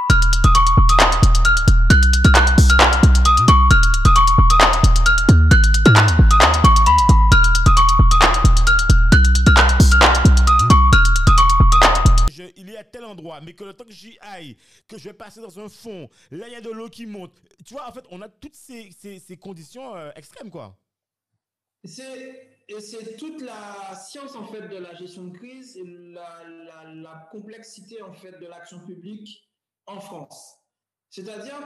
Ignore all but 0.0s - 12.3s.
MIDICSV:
0, 0, Header, 1, 4, 480
1, 0, Start_track
1, 0, Tempo, 451128
1, 105, Time_signature, 4, 2, 24, 8
1, 13064, End_track
2, 0, Start_track
2, 0, Title_t, "Celesta"
2, 0, Program_c, 0, 8
2, 104, Note_on_c, 0, 89, 108
2, 450, Note_off_c, 0, 89, 0
2, 471, Note_on_c, 0, 87, 76
2, 557, Note_off_c, 0, 87, 0
2, 583, Note_on_c, 0, 85, 86
2, 929, Note_off_c, 0, 85, 0
2, 953, Note_on_c, 0, 87, 74
2, 1510, Note_off_c, 0, 87, 0
2, 1545, Note_on_c, 0, 89, 80
2, 1996, Note_off_c, 0, 89, 0
2, 2024, Note_on_c, 0, 90, 103
2, 2370, Note_off_c, 0, 90, 0
2, 2390, Note_on_c, 0, 89, 76
2, 2477, Note_off_c, 0, 89, 0
2, 2503, Note_on_c, 0, 90, 91
2, 2849, Note_off_c, 0, 90, 0
2, 2870, Note_on_c, 0, 89, 85
2, 3428, Note_off_c, 0, 89, 0
2, 3465, Note_on_c, 0, 87, 76
2, 3648, Note_off_c, 0, 87, 0
2, 3705, Note_on_c, 0, 85, 80
2, 3888, Note_off_c, 0, 85, 0
2, 3944, Note_on_c, 0, 89, 99
2, 4289, Note_off_c, 0, 89, 0
2, 4313, Note_on_c, 0, 87, 81
2, 4398, Note_off_c, 0, 87, 0
2, 4426, Note_on_c, 0, 85, 83
2, 4771, Note_off_c, 0, 85, 0
2, 4793, Note_on_c, 0, 87, 83
2, 5350, Note_off_c, 0, 87, 0
2, 5384, Note_on_c, 0, 89, 84
2, 5836, Note_off_c, 0, 89, 0
2, 5864, Note_on_c, 0, 90, 99
2, 6210, Note_off_c, 0, 90, 0
2, 6232, Note_on_c, 0, 89, 82
2, 6318, Note_off_c, 0, 89, 0
2, 6345, Note_on_c, 0, 90, 74
2, 6690, Note_off_c, 0, 90, 0
2, 6713, Note_on_c, 0, 87, 76
2, 7044, Note_off_c, 0, 87, 0
2, 7067, Note_on_c, 0, 85, 82
2, 7250, Note_off_c, 0, 85, 0
2, 7307, Note_on_c, 0, 83, 80
2, 7757, Note_off_c, 0, 83, 0
2, 7786, Note_on_c, 0, 89, 105
2, 8131, Note_off_c, 0, 89, 0
2, 8152, Note_on_c, 0, 87, 76
2, 8238, Note_off_c, 0, 87, 0
2, 8266, Note_on_c, 0, 85, 82
2, 8611, Note_off_c, 0, 85, 0
2, 8633, Note_on_c, 0, 87, 76
2, 9190, Note_off_c, 0, 87, 0
2, 9225, Note_on_c, 0, 89, 81
2, 9676, Note_off_c, 0, 89, 0
2, 9707, Note_on_c, 0, 90, 99
2, 10051, Note_off_c, 0, 90, 0
2, 10072, Note_on_c, 0, 89, 78
2, 10158, Note_off_c, 0, 89, 0
2, 10186, Note_on_c, 0, 90, 89
2, 10531, Note_off_c, 0, 90, 0
2, 10553, Note_on_c, 0, 89, 84
2, 11110, Note_off_c, 0, 89, 0
2, 11144, Note_on_c, 0, 87, 73
2, 11328, Note_off_c, 0, 87, 0
2, 11385, Note_on_c, 0, 85, 78
2, 11568, Note_off_c, 0, 85, 0
2, 11626, Note_on_c, 0, 89, 102
2, 11971, Note_off_c, 0, 89, 0
2, 11993, Note_on_c, 0, 87, 77
2, 12079, Note_off_c, 0, 87, 0
2, 12108, Note_on_c, 0, 85, 84
2, 12452, Note_off_c, 0, 85, 0
2, 12474, Note_on_c, 0, 87, 84
2, 13030, Note_off_c, 0, 87, 0
2, 13064, End_track
3, 0, Start_track
3, 0, Title_t, "808-style bass"
3, 0, Program_c, 1, 38
3, 104, Note_on_c, 1, 27, 112
3, 457, Note_off_c, 1, 27, 0
3, 471, Note_on_c, 1, 27, 102
3, 810, Note_off_c, 1, 27, 0
3, 825, Note_on_c, 1, 27, 105
3, 1286, Note_off_c, 1, 27, 0
3, 1305, Note_on_c, 1, 27, 108
3, 1672, Note_on_c, 1, 25, 99
3, 1688, Note_off_c, 1, 27, 0
3, 1779, Note_off_c, 1, 25, 0
3, 1784, Note_on_c, 1, 27, 105
3, 2015, Note_off_c, 1, 27, 0
3, 2024, Note_on_c, 1, 35, 110
3, 2377, Note_off_c, 1, 35, 0
3, 2391, Note_on_c, 1, 35, 105
3, 2730, Note_off_c, 1, 35, 0
3, 2744, Note_on_c, 1, 35, 105
3, 3205, Note_off_c, 1, 35, 0
3, 3224, Note_on_c, 1, 35, 107
3, 3592, Note_on_c, 1, 47, 99
3, 3608, Note_off_c, 1, 35, 0
3, 3699, Note_off_c, 1, 47, 0
3, 3705, Note_on_c, 1, 35, 107
3, 3935, Note_off_c, 1, 35, 0
3, 3944, Note_on_c, 1, 27, 107
3, 4185, Note_on_c, 1, 25, 101
3, 4201, Note_off_c, 1, 27, 0
3, 4306, Note_off_c, 1, 25, 0
3, 4312, Note_on_c, 1, 27, 106
3, 4651, Note_off_c, 1, 27, 0
3, 4664, Note_on_c, 1, 27, 104
3, 5125, Note_off_c, 1, 27, 0
3, 5144, Note_on_c, 1, 27, 102
3, 5605, Note_off_c, 1, 27, 0
3, 5625, Note_on_c, 1, 39, 104
3, 5855, Note_off_c, 1, 39, 0
3, 5865, Note_on_c, 1, 32, 113
3, 6218, Note_off_c, 1, 32, 0
3, 6232, Note_on_c, 1, 44, 113
3, 6473, Note_on_c, 1, 39, 98
3, 6489, Note_off_c, 1, 44, 0
3, 6580, Note_off_c, 1, 39, 0
3, 6586, Note_on_c, 1, 32, 107
3, 6826, Note_on_c, 1, 39, 98
3, 6842, Note_off_c, 1, 32, 0
3, 7054, Note_off_c, 1, 39, 0
3, 7065, Note_on_c, 1, 32, 108
3, 7305, Note_on_c, 1, 39, 97
3, 7321, Note_off_c, 1, 32, 0
3, 7432, Note_on_c, 1, 32, 99
3, 7448, Note_off_c, 1, 39, 0
3, 7539, Note_off_c, 1, 32, 0
3, 7545, Note_on_c, 1, 32, 104
3, 7775, Note_off_c, 1, 32, 0
3, 7785, Note_on_c, 1, 27, 111
3, 8137, Note_off_c, 1, 27, 0
3, 8153, Note_on_c, 1, 27, 108
3, 8491, Note_off_c, 1, 27, 0
3, 8505, Note_on_c, 1, 27, 106
3, 8966, Note_off_c, 1, 27, 0
3, 8985, Note_on_c, 1, 27, 106
3, 9352, Note_on_c, 1, 25, 98
3, 9368, Note_off_c, 1, 27, 0
3, 9459, Note_off_c, 1, 25, 0
3, 9465, Note_on_c, 1, 27, 100
3, 9695, Note_off_c, 1, 27, 0
3, 9706, Note_on_c, 1, 35, 113
3, 10058, Note_off_c, 1, 35, 0
3, 10073, Note_on_c, 1, 35, 100
3, 10411, Note_off_c, 1, 35, 0
3, 10426, Note_on_c, 1, 35, 104
3, 10886, Note_off_c, 1, 35, 0
3, 10905, Note_on_c, 1, 35, 103
3, 11273, Note_on_c, 1, 47, 100
3, 11289, Note_off_c, 1, 35, 0
3, 11380, Note_off_c, 1, 47, 0
3, 11387, Note_on_c, 1, 35, 101
3, 11616, Note_off_c, 1, 35, 0
3, 11625, Note_on_c, 1, 27, 107
3, 11866, Note_on_c, 1, 25, 102
3, 11882, Note_off_c, 1, 27, 0
3, 11986, Note_off_c, 1, 25, 0
3, 11993, Note_on_c, 1, 27, 108
3, 12331, Note_off_c, 1, 27, 0
3, 12345, Note_on_c, 1, 27, 106
3, 12806, Note_off_c, 1, 27, 0
3, 12826, Note_on_c, 1, 27, 103
3, 13064, Note_off_c, 1, 27, 0
3, 13064, End_track
4, 0, Start_track
4, 0, Title_t, "Drums"
4, 104, Note_on_c, 9, 42, 74
4, 211, Note_off_c, 9, 42, 0
4, 236, Note_on_c, 9, 42, 59
4, 343, Note_off_c, 9, 42, 0
4, 350, Note_on_c, 9, 42, 72
4, 456, Note_off_c, 9, 42, 0
4, 468, Note_on_c, 9, 42, 55
4, 575, Note_off_c, 9, 42, 0
4, 584, Note_on_c, 9, 42, 80
4, 690, Note_off_c, 9, 42, 0
4, 709, Note_on_c, 9, 42, 53
4, 815, Note_off_c, 9, 42, 0
4, 949, Note_on_c, 9, 42, 69
4, 1055, Note_off_c, 9, 42, 0
4, 1065, Note_on_c, 9, 39, 108
4, 1065, Note_on_c, 9, 42, 88
4, 1171, Note_off_c, 9, 39, 0
4, 1172, Note_off_c, 9, 42, 0
4, 1195, Note_on_c, 9, 42, 55
4, 1301, Note_off_c, 9, 42, 0
4, 1310, Note_on_c, 9, 42, 70
4, 1416, Note_off_c, 9, 42, 0
4, 1434, Note_on_c, 9, 42, 64
4, 1540, Note_off_c, 9, 42, 0
4, 1541, Note_on_c, 9, 42, 70
4, 1648, Note_off_c, 9, 42, 0
4, 1669, Note_on_c, 9, 42, 55
4, 1776, Note_off_c, 9, 42, 0
4, 1785, Note_on_c, 9, 42, 70
4, 1891, Note_off_c, 9, 42, 0
4, 2024, Note_on_c, 9, 42, 72
4, 2131, Note_off_c, 9, 42, 0
4, 2156, Note_on_c, 9, 42, 59
4, 2263, Note_off_c, 9, 42, 0
4, 2271, Note_on_c, 9, 42, 72
4, 2377, Note_off_c, 9, 42, 0
4, 2389, Note_on_c, 9, 42, 56
4, 2495, Note_off_c, 9, 42, 0
4, 2503, Note_on_c, 9, 42, 81
4, 2504, Note_on_c, 9, 39, 89
4, 2610, Note_off_c, 9, 42, 0
4, 2611, Note_off_c, 9, 39, 0
4, 2629, Note_on_c, 9, 42, 54
4, 2736, Note_off_c, 9, 42, 0
4, 2745, Note_on_c, 9, 46, 88
4, 2851, Note_off_c, 9, 46, 0
4, 2869, Note_on_c, 9, 42, 72
4, 2975, Note_off_c, 9, 42, 0
4, 2985, Note_on_c, 9, 39, 107
4, 2985, Note_on_c, 9, 42, 85
4, 3091, Note_off_c, 9, 39, 0
4, 3091, Note_off_c, 9, 42, 0
4, 3114, Note_on_c, 9, 42, 54
4, 3221, Note_off_c, 9, 42, 0
4, 3228, Note_on_c, 9, 42, 69
4, 3334, Note_off_c, 9, 42, 0
4, 3352, Note_on_c, 9, 42, 62
4, 3458, Note_off_c, 9, 42, 0
4, 3460, Note_on_c, 9, 42, 71
4, 3567, Note_off_c, 9, 42, 0
4, 3589, Note_on_c, 9, 42, 56
4, 3696, Note_off_c, 9, 42, 0
4, 3703, Note_on_c, 9, 42, 68
4, 3810, Note_off_c, 9, 42, 0
4, 3943, Note_on_c, 9, 42, 74
4, 4050, Note_off_c, 9, 42, 0
4, 4077, Note_on_c, 9, 42, 58
4, 4183, Note_off_c, 9, 42, 0
4, 4190, Note_on_c, 9, 42, 73
4, 4297, Note_off_c, 9, 42, 0
4, 4310, Note_on_c, 9, 42, 55
4, 4416, Note_off_c, 9, 42, 0
4, 4423, Note_on_c, 9, 42, 80
4, 4530, Note_off_c, 9, 42, 0
4, 4548, Note_on_c, 9, 42, 53
4, 4655, Note_off_c, 9, 42, 0
4, 4789, Note_on_c, 9, 42, 72
4, 4895, Note_off_c, 9, 42, 0
4, 4906, Note_on_c, 9, 39, 110
4, 4906, Note_on_c, 9, 42, 87
4, 5012, Note_off_c, 9, 39, 0
4, 5012, Note_off_c, 9, 42, 0
4, 5035, Note_on_c, 9, 42, 55
4, 5142, Note_off_c, 9, 42, 0
4, 5150, Note_on_c, 9, 42, 73
4, 5256, Note_off_c, 9, 42, 0
4, 5275, Note_on_c, 9, 42, 66
4, 5381, Note_off_c, 9, 42, 0
4, 5383, Note_on_c, 9, 42, 72
4, 5489, Note_off_c, 9, 42, 0
4, 5510, Note_on_c, 9, 42, 57
4, 5617, Note_off_c, 9, 42, 0
4, 5626, Note_on_c, 9, 42, 67
4, 5732, Note_off_c, 9, 42, 0
4, 5865, Note_on_c, 9, 42, 75
4, 5972, Note_off_c, 9, 42, 0
4, 5998, Note_on_c, 9, 42, 61
4, 6104, Note_off_c, 9, 42, 0
4, 6110, Note_on_c, 9, 42, 74
4, 6217, Note_off_c, 9, 42, 0
4, 6230, Note_on_c, 9, 42, 55
4, 6336, Note_off_c, 9, 42, 0
4, 6344, Note_on_c, 9, 42, 82
4, 6346, Note_on_c, 9, 39, 89
4, 6451, Note_off_c, 9, 42, 0
4, 6452, Note_off_c, 9, 39, 0
4, 6471, Note_on_c, 9, 42, 55
4, 6577, Note_off_c, 9, 42, 0
4, 6710, Note_on_c, 9, 42, 70
4, 6817, Note_off_c, 9, 42, 0
4, 6827, Note_on_c, 9, 39, 112
4, 6827, Note_on_c, 9, 42, 86
4, 6933, Note_off_c, 9, 39, 0
4, 6933, Note_off_c, 9, 42, 0
4, 6955, Note_on_c, 9, 42, 56
4, 7062, Note_off_c, 9, 42, 0
4, 7071, Note_on_c, 9, 42, 71
4, 7177, Note_off_c, 9, 42, 0
4, 7196, Note_on_c, 9, 42, 64
4, 7302, Note_off_c, 9, 42, 0
4, 7303, Note_on_c, 9, 42, 69
4, 7409, Note_off_c, 9, 42, 0
4, 7431, Note_on_c, 9, 42, 54
4, 7538, Note_off_c, 9, 42, 0
4, 7545, Note_on_c, 9, 42, 65
4, 7652, Note_off_c, 9, 42, 0
4, 7786, Note_on_c, 9, 42, 73
4, 7892, Note_off_c, 9, 42, 0
4, 7918, Note_on_c, 9, 42, 58
4, 8025, Note_off_c, 9, 42, 0
4, 8033, Note_on_c, 9, 42, 74
4, 8139, Note_off_c, 9, 42, 0
4, 8151, Note_on_c, 9, 42, 56
4, 8258, Note_off_c, 9, 42, 0
4, 8266, Note_on_c, 9, 42, 81
4, 8372, Note_off_c, 9, 42, 0
4, 8392, Note_on_c, 9, 42, 55
4, 8498, Note_off_c, 9, 42, 0
4, 8631, Note_on_c, 9, 42, 75
4, 8738, Note_off_c, 9, 42, 0
4, 8747, Note_on_c, 9, 39, 106
4, 8747, Note_on_c, 9, 42, 85
4, 8854, Note_off_c, 9, 39, 0
4, 8854, Note_off_c, 9, 42, 0
4, 8876, Note_on_c, 9, 42, 54
4, 8982, Note_off_c, 9, 42, 0
4, 8990, Note_on_c, 9, 42, 71
4, 9097, Note_off_c, 9, 42, 0
4, 9116, Note_on_c, 9, 42, 64
4, 9222, Note_off_c, 9, 42, 0
4, 9223, Note_on_c, 9, 42, 70
4, 9330, Note_off_c, 9, 42, 0
4, 9351, Note_on_c, 9, 42, 56
4, 9458, Note_off_c, 9, 42, 0
4, 9466, Note_on_c, 9, 42, 67
4, 9572, Note_off_c, 9, 42, 0
4, 9705, Note_on_c, 9, 42, 74
4, 9812, Note_off_c, 9, 42, 0
4, 9838, Note_on_c, 9, 42, 59
4, 9944, Note_off_c, 9, 42, 0
4, 9951, Note_on_c, 9, 42, 74
4, 10057, Note_off_c, 9, 42, 0
4, 10070, Note_on_c, 9, 42, 55
4, 10177, Note_off_c, 9, 42, 0
4, 10184, Note_on_c, 9, 42, 84
4, 10186, Note_on_c, 9, 39, 91
4, 10291, Note_off_c, 9, 42, 0
4, 10292, Note_off_c, 9, 39, 0
4, 10311, Note_on_c, 9, 42, 54
4, 10418, Note_off_c, 9, 42, 0
4, 10427, Note_on_c, 9, 46, 88
4, 10533, Note_off_c, 9, 46, 0
4, 10550, Note_on_c, 9, 42, 73
4, 10656, Note_off_c, 9, 42, 0
4, 10666, Note_on_c, 9, 39, 108
4, 10666, Note_on_c, 9, 42, 86
4, 10773, Note_off_c, 9, 39, 0
4, 10773, Note_off_c, 9, 42, 0
4, 10797, Note_on_c, 9, 42, 56
4, 10903, Note_off_c, 9, 42, 0
4, 10910, Note_on_c, 9, 42, 70
4, 11017, Note_off_c, 9, 42, 0
4, 11035, Note_on_c, 9, 42, 63
4, 11142, Note_off_c, 9, 42, 0
4, 11143, Note_on_c, 9, 42, 69
4, 11250, Note_off_c, 9, 42, 0
4, 11271, Note_on_c, 9, 42, 55
4, 11378, Note_off_c, 9, 42, 0
4, 11386, Note_on_c, 9, 42, 68
4, 11492, Note_off_c, 9, 42, 0
4, 11626, Note_on_c, 9, 42, 76
4, 11733, Note_off_c, 9, 42, 0
4, 11758, Note_on_c, 9, 42, 59
4, 11865, Note_off_c, 9, 42, 0
4, 11871, Note_on_c, 9, 42, 72
4, 11978, Note_off_c, 9, 42, 0
4, 11991, Note_on_c, 9, 42, 57
4, 12097, Note_off_c, 9, 42, 0
4, 12105, Note_on_c, 9, 42, 82
4, 12211, Note_off_c, 9, 42, 0
4, 12231, Note_on_c, 9, 42, 55
4, 12338, Note_off_c, 9, 42, 0
4, 12471, Note_on_c, 9, 42, 75
4, 12577, Note_off_c, 9, 42, 0
4, 12588, Note_on_c, 9, 39, 109
4, 12588, Note_on_c, 9, 42, 86
4, 12694, Note_off_c, 9, 39, 0
4, 12694, Note_off_c, 9, 42, 0
4, 12717, Note_on_c, 9, 42, 53
4, 12823, Note_off_c, 9, 42, 0
4, 12831, Note_on_c, 9, 42, 70
4, 12938, Note_off_c, 9, 42, 0
4, 12957, Note_on_c, 9, 42, 64
4, 13063, Note_off_c, 9, 42, 0
4, 13064, End_track
0, 0, End_of_file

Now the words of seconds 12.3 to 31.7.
je, il est à tel endroit, mais que le temps que j'y aille, que je vais passer dans un fond, là il y a de l'eau qui monte. Tu vois, en fait, on a toutes ces, ces, conditions euh, extrêmes, quoi. C'est, toute la science en fait de la gestion de crise et la, la complexité en fait de l'action publique en France. C'est-à-dire